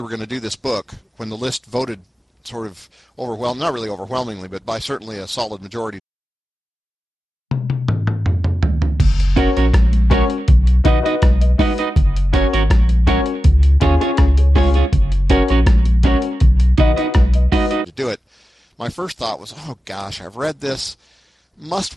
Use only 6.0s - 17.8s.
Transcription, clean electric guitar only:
\new Staff \with { instrumentName = "Clean electric guitar" } { \time 4/4 \key fis \major \tempo 4 = 81 r1 | r8 <cis' fis' ais' cis''>16 <cis' fis' ais' cis''>16 r8 <cis' fis' ais' cis''>16 r8. <dis' fis' b' dis''>16 <dis' fis' b' dis''>16 r8 <dis' fis' b' dis''>16 <dis' fis' b' dis''>16 | r8 <cis' fis' ais' cis''>16 <cis' fis' ais' cis''>16 r8 <cis' fis' ais' cis''>16 r8. <cis' eis' gis' cis''>16 <cis' eis' gis' cis''>16 r8 <cis' eis' gis' cis''>16 <cis' eis' gis' cis''>16 | r8 <cis' fis' ais' cis''>16 <cis' fis' ais' cis''>16 r8 <cis' fis' ais' cis''>16 r8. <dis' fis' b' dis''>16 <dis' fis' b' dis''>16 r8 <dis' fis' b' dis''>16 <dis' fis' b' dis''>16 | }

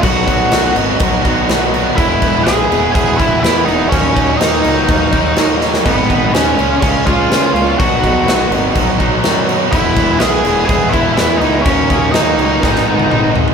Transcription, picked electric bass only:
\new Staff \with { instrumentName = "Picked electric bass" } { \clef bass \time 4/4 \key e \lydian \tempo 4 = 124 b,,8 b,,8 b,,8 gis,,8 b,,8 b,,8 b,,4 | e,,8 e,,8 b,,8 e,,8 e,,8 e,,8 e,8 e,,8 | dis,8 dis,8 dis,8 cis,8 dis,8 dis,8 dis,4 | gis,,8 gis,,8 dis,8 cis,8 cis,8 cis,8 cis8 cis,8 |
b,,8 b,,8 b,,8 gis,,8 b,,8 b,,8 fis,4 | e,,8 e,,8 b,,8 e,,8 e,,8 e,,8 e,8 cis,8 | dis,8 dis,8 dis,8 cis,8 gis,,8 gis,,8 gis,,4 | }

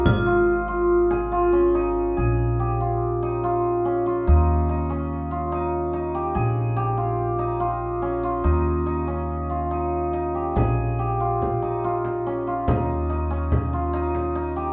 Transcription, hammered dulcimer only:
\new Staff \with { instrumentName = "Hammered dulcimer" } { \time 5/4 \key bes \dorian \tempo 4 = 143 ees'8 f'4 f'4 aes'8 f'8 des'8 ees'4 | aes'4 g'8 f'4 ees'8 f'4 des'8 f'8 | ees'4 ees'8 des'4 f'8 ees'4 ees'8 g'8 | aes'4 g'8 f'4 ees'8 f'4 des'8 f'8 |
ees'4 ees'8 des'4 f'8 ees'4 ees'8 g'8 | aes'4 g'8 f'4 ees'8 f'4 des'8 f'8 | ees'4 ees'8 des'4 f'8 ees'4 ees'8 g'8 | }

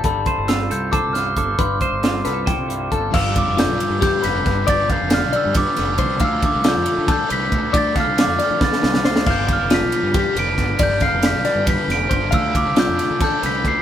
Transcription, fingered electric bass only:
\new Staff \with { instrumentName = "Fingered electric bass" } { \clef bass \time 7/8 \key g \mixolydian \tempo 4 = 137 g,,8 r16 g,,8. c,8. c,8. g,,8 | g,,8 r16 g,,8. c,8. c,8. g,,8 | g,,8. f,,8 b,,16 r16 g,8 r16 f,,8 g,,8 | g,,8. f,,8 b,,16 r16 g,8 r16 f,,8 c,8 |
d,8. c,8 f,16 r16 d8 r16 c,8 d,8 | d,8. c,8 f,16 r16 d8 r16 c,8 d,8 | g,,8. f,,8 b,,16 r16 g,8 r16 f,,8 g,,8 | g,,8. f,,8 b,,16 r16 g,8 r16 f,,8 g,,8 |
d,8. c,8 f,16 r16 d8 r16 c,8 d,8 | }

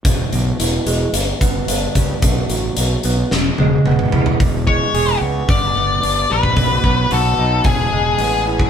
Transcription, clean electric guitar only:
\new Staff \with { instrumentName = "Clean electric guitar" } { \clef bass \time 4/4 \key e \major \tempo 4 = 111 e,8 b,8 e8 gis8 g,8 b8 d'8 g8 | b,8 fis8 fis8 b8 e,8 gis8 b8 e8 | e,8 gis8 gis'8 b8 g,8 b8 d'8 g8 | b,8 b8 fis'8 dis'8 e,8 gis8 b8 e8 | }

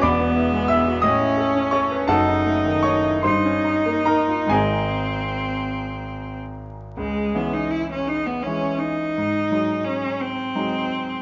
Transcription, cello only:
\new Staff \with { instrumentName = "Cello" } { \time 6/8 \key cis \minor \tempo 4. = 54 b4. cis'4. | dis'4. dis'4. | bis2~ bis16 r8. | gis8 b16 dis'16 e'16 cis'16 dis'16 b16 cis'8 dis'8~ |
dis'4 cis'8 bis4. | }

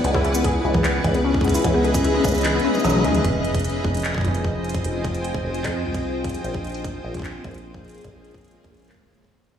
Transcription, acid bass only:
\new Staff \with { instrumentName = "Acid bass" } { \clef bass \time 4/4 \key f \minor \tempo 4 = 150 des,4. des,4 des,4. | des,4. des,4 r8 ces,8 ees,8 | f,,4. f,,4 f,,4. | f,,4. f,,8 f,8 c,4. |
bes,,4. bes,,4 bes,,4. | bes,,4. bes,,8. des,16 aes,,4~ aes,,16 r16 | }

